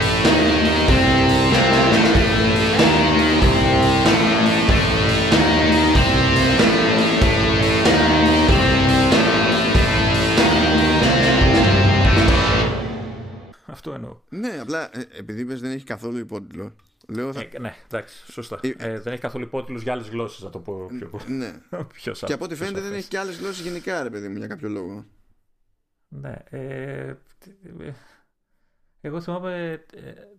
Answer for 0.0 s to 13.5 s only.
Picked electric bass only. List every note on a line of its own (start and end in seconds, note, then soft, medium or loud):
0.00 0.21 A1 medium
0.24 0.84 D#2 medium
0.88 1.48 C2 medium
1.51 1.89 C2 medium
1.90 2.13 A1 medium
2.15 2.75 A1 medium
2.78 3.38 D#2 medium
3.42 4.01 C2 medium
4.05 4.64 A1 medium
4.68 5.28 A1 medium
5.31 5.91 D#2 medium
5.95 6.54 C2 loud
6.58 7.17 A1 medium
7.21 7.81 A1 medium
7.84 8.44 D#2 medium
8.48 9.07 C2 medium
9.10 9.70 A1 medium
9.75 10.34 A1 medium
10.38 10.97 D#2 medium
11.01 11.61 C2 loud
11.63 12.01 C2 medium
12.04 12.26 A1 medium
12.28 12.65 A1 medium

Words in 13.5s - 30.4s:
Αυτό εννοώ. Ναι, απλά ε, επειδή είπες δεν έχει καθόλου υπότιτλο. Λέω, θα... Ε, ναι, εντάξει, σωστά. Ε, δεν έχει καθόλου υπότιτλους για άλλες γλώσσες, να το πω πιο, ναι. πιο σαν, Και από ό,τι φαίνεται δεν έχει και άλλες γλώσσες γενικά, ρε παιδί μου, για κάποιο λόγο. Ναι. Ε, εγώ θυμάμαι